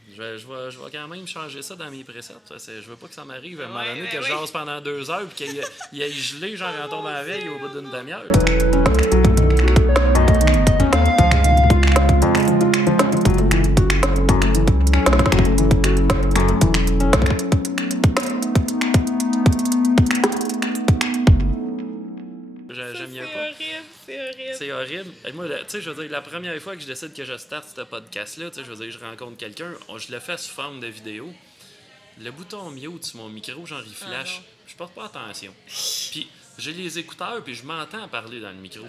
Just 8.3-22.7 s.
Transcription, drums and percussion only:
8.34 kick, closed hi-hat
8.40 closed hi-hat
8.47 finger snap
8.60 closed hi-hat
8.73 closed hi-hat
8.86 kick, snare, closed hi-hat
8.94 closed hi-hat
8.99 finger snap
9.03 closed hi-hat
9.12 closed hi-hat
9.25 kick, closed hi-hat, mid tom
9.37 closed hi-hat, mid tom
9.50 finger snap
9.57 finger snap, closed hi-hat
9.68 finger snap
9.76 kick, closed hi-hat
9.96 snare, closed hi-hat
10.15 closed hi-hat
10.28 kick, closed hi-hat
10.34 closed hi-hat
10.41 closed hi-hat
10.47 finger snap, closed hi-hat
10.54 closed hi-hat
10.67 kick, closed hi-hat
10.80 closed hi-hat, mid tom
10.93 finger snap, snare, closed hi-hat
11.06 closed hi-hat
11.18 kick, closed hi-hat
11.31 finger snap, closed hi-hat, mid tom
11.44 closed hi-hat, mid tom
11.51 mid tom
11.57 closed hi-hat, mid tom
11.64 mid tom
11.70 kick, closed hi-hat
11.83 finger snap
11.87 finger snap
11.92 finger snap
11.96 snare, closed hi-hat
12.09 kick, closed hi-hat
12.22 closed hi-hat
12.35 finger snap, closed hi-hat
12.37 closed hi-hat
12.40 closed hi-hat
12.42 closed hi-hat
12.45 closed hi-hat
12.48 closed hi-hat
12.61 closed hi-hat
12.74 finger snap, closed hi-hat
12.87 closed hi-hat
12.99 snare, closed hi-hat
13.12 closed hi-hat
13.17 closed hi-hat
13.21 closed hi-hat
13.25 kick, closed hi-hat
13.30 closed hi-hat
13.34 closed hi-hat
13.38 closed hi-hat
13.51 finger snap, closed hi-hat
13.64 closed hi-hat
13.77 kick, closed hi-hat
13.90 finger snap, closed hi-hat
14.03 snare, closed hi-hat
14.16 closed hi-hat
14.29 kick, closed hi-hat
14.42 finger snap, closed hi-hat
14.55 closed hi-hat
14.67 kick, closed hi-hat
14.87 closed hi-hat
14.93 finger snap
15.06 snare, closed hi-hat
15.13 snare
15.19 kick, snare, closed hi-hat
15.26 kick, snare
15.32 finger snap, kick, closed hi-hat
15.39 kick
15.45 closed hi-hat
15.58 closed hi-hat
15.71 kick, closed hi-hat
15.84 finger snap, closed hi-hat
15.97 closed hi-hat
16.10 kick, snare, closed hi-hat
16.23 closed hi-hat
16.31 closed hi-hat
16.36 finger snap, closed hi-hat
16.48 closed hi-hat
16.61 kick, closed hi-hat
16.74 finger snap, closed hi-hat
16.87 closed hi-hat
17.00 closed hi-hat
17.13 kick, snare, closed hi-hat
17.22 kick
17.26 finger snap, closed hi-hat
17.30 kick
17.39 closed hi-hat
17.52 kick, closed hi-hat
17.65 closed hi-hat
17.78 finger snap, closed hi-hat
17.91 closed hi-hat
18.04 kick, closed hi-hat
18.17 finger snap, snare, closed hi-hat
18.20 closed hi-hat
18.23 closed hi-hat
18.26 closed hi-hat
18.30 closed hi-hat
18.42 closed hi-hat
18.55 kick, closed hi-hat
18.68 closed hi-hat
18.81 finger snap, closed hi-hat
18.94 kick, closed hi-hat
19.07 closed hi-hat
19.20 closed hi-hat
19.33 closed hi-hat
19.46 kick, closed hi-hat
19.52 closed hi-hat
19.59 closed hi-hat
19.65 closed hi-hat
19.72 closed hi-hat
19.85 closed hi-hat
19.98 kick, closed hi-hat
20.06 closed hi-hat
20.11 finger snap, closed hi-hat
20.15 closed hi-hat
20.24 snare, closed hi-hat
20.32 closed hi-hat
20.37 closed hi-hat
20.41 closed hi-hat
20.45 closed hi-hat
20.49 closed hi-hat
20.54 closed hi-hat
20.62 finger snap, closed hi-hat
20.75 closed hi-hat
20.88 kick, closed hi-hat
21.01 finger snap, closed hi-hat
21.14 closed hi-hat
21.27 kick

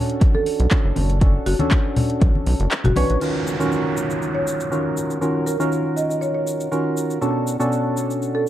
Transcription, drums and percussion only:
0.10 closed hi-hat
0.21 kick, closed hi-hat
0.34 high conga
0.46 open hi-hat
0.60 closed hi-hat
0.71 kick, clap, closed hi-hat
0.96 open hi-hat, high conga
1.10 closed hi-hat
1.21 kick, closed hi-hat
1.46 open hi-hat
1.59 closed hi-hat, high conga
1.71 kick, clap, closed hi-hat
1.96 open hi-hat, low conga
2.10 closed hi-hat
2.21 kick, closed hi-hat
2.35 high conga
2.46 open hi-hat
2.60 closed hi-hat
2.71 clap, closed hi-hat
2.84 closed hi-hat, low conga
2.96 open hi-hat, high conga
3.10 closed hi-hat
3.21 crash, shaker
3.47 shaker
3.60 shaker
3.72 shaker
3.97 shaker
4.10 shaker
4.22 shaker
4.47 shaker
4.60 shaker
4.72 shaker
4.97 shaker
5.10 shaker
5.22 shaker
5.47 shaker
5.60 shaker
5.72 shaker
5.97 shaker
6.10 shaker
6.22 shaker
6.47 shaker
6.60 shaker
6.72 shaker
6.97 shaker
7.10 shaker
7.22 shaker
7.47 shaker
7.60 shaker
7.72 shaker
7.97 shaker
8.10 shaker
8.22 shaker

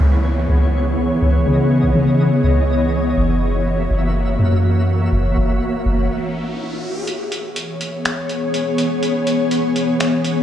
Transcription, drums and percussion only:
7.07 closed hi-hat
7.32 closed hi-hat
7.56 closed hi-hat
7.81 closed hi-hat
8.05 finger snap, closed hi-hat
8.29 closed hi-hat
8.54 closed hi-hat
8.78 closed hi-hat
9.03 closed hi-hat
9.27 closed hi-hat
9.51 closed hi-hat
9.76 closed hi-hat
10.00 finger snap, closed hi-hat
10.24 closed hi-hat

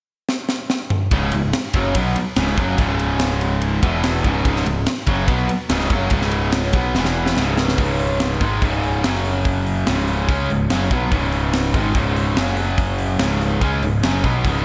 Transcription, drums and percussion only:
0.29 snare
0.49 snare
0.70 snare
0.90 mid tom
1.11 kick, ride
1.32 ride
1.53 snare, ride
1.73 kick, ride
1.95 kick, ride
2.16 ride
2.36 snare, ride
2.57 kick, ride
2.78 kick, ride
2.99 ride
3.19 snare, ride
3.41 ride
3.62 ride
3.83 kick, ride
4.04 snare, ride
4.24 kick, ride
4.45 kick, ride
4.56 snare
4.66 ride
4.86 snare, ride
5.06 kick, ride
5.28 kick, ride
5.49 ride
5.69 snare, ride
5.80 snare
5.90 kick, ride
6.10 kick, ride
6.21 snare
6.31 ride
6.52 snare, ride
6.73 kick, ride
6.95 snare
7.05 snare
7.26 snare
7.37 snare
7.58 snare
7.68 snare
7.78 kick, open hi-hat
7.99 open hi-hat
8.20 snare, open hi-hat
8.41 kick, open hi-hat
8.62 kick, open hi-hat
8.83 open hi-hat
9.04 snare, open hi-hat
9.25 open hi-hat
9.45 kick, open hi-hat
9.66 open hi-hat
9.87 snare, open hi-hat
10.08 open hi-hat
10.29 kick, open hi-hat
10.50 open hi-hat
10.70 snare, open hi-hat
10.91 kick, open hi-hat
11.12 kick, open hi-hat
11.32 open hi-hat
11.53 snare, open hi-hat
11.74 kick, open hi-hat
11.95 kick, open hi-hat
12.16 open hi-hat
12.37 snare, open hi-hat
12.57 open hi-hat
12.78 kick, open hi-hat
12.98 open hi-hat
13.19 snare, open hi-hat
13.41 open hi-hat
13.61 kick, open hi-hat
13.83 open hi-hat
14.03 snare, open hi-hat
14.24 kick, open hi-hat
14.45 kick, open hi-hat

